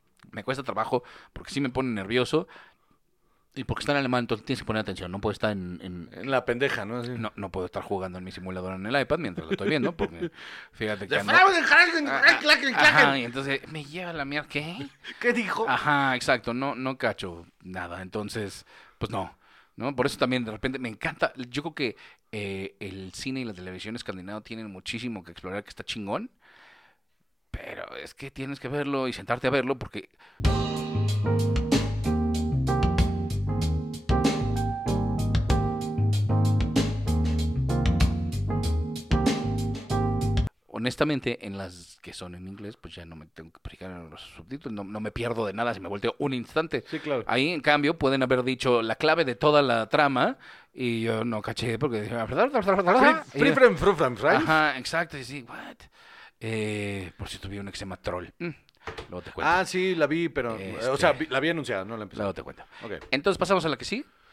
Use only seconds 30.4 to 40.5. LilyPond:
<<
  \new Staff \with { instrumentName = "Reed electric piano" } { \time 4/4 \key aes \major \tempo 4 = 95 r1 | r2 r8 g''8 aes''8 ees''8 | r1 | r1 | }
  \new Staff \with { instrumentName = "Reed electric piano" } { \time 4/4 \key aes \major <ees aes bes c' g'>4 r16 <ees aes bes c' bes'>4 r16 <ees aes bes c' g'>8. r16 <ees aes bes c' g'>8~ | <ees aes bes c' g'>8 r16 <ees aes bes c' aes'>8. r16 <ees aes bes c' g'>4 r16 <ees g aes bes c'>8. r16 | <ees aes bes c' g'>4 r16 <ees aes bes c' ees'>4 r16 <ees aes bes c' aes'>8. r16 <ees aes bes c' f'>8~ | <ees aes bes c' f'>8 r16 <ees aes bes c' aes'>8. r16 <ees aes bes c' g'>4 r16 <ees aes bes c' g'>8. r16 | }
  \new Staff \with { instrumentName = "Fingered electric bass" } { \clef bass \time 4/4 \key aes \major aes,,16 r8 aes,8 aes,8 r16 aes,,8 ees,8. c,8 f,16~ | f,8 g,,8 ees,16 r8 c,16 r16 aes,,8 r16 aes,,8 aes,,8 | aes,,16 r8 aes,8 aes,8 r16 aes,,8 ees,8. c,8 f,16~ | f,8 g,,8 ees,16 r8 c,16 r16 aes,,8 r16 aes,,8 aes,,8 | }
  \new DrumStaff \with { instrumentName = "Drums" } \drummode { \time 4/4 <cymc bd>8 hh8 hh8 hh16 bd16 <hh sn>8 hh8 hh8 hh16 bd16 | <hh bd>8 hh8 hh8 hh16 bd16 <hh sn>8 hh8 hh8 hh16 bd16 | <hh bd>8 hh8 hh8 hh16 bd16 <hh sn>8 hh16 sn16 hh8 hh16 bd16 | <hh bd>8 hh8 hh8 hh16 bd16 <hh sn>8 hh16 sn16 hh8 hh16 bd16 | }
>>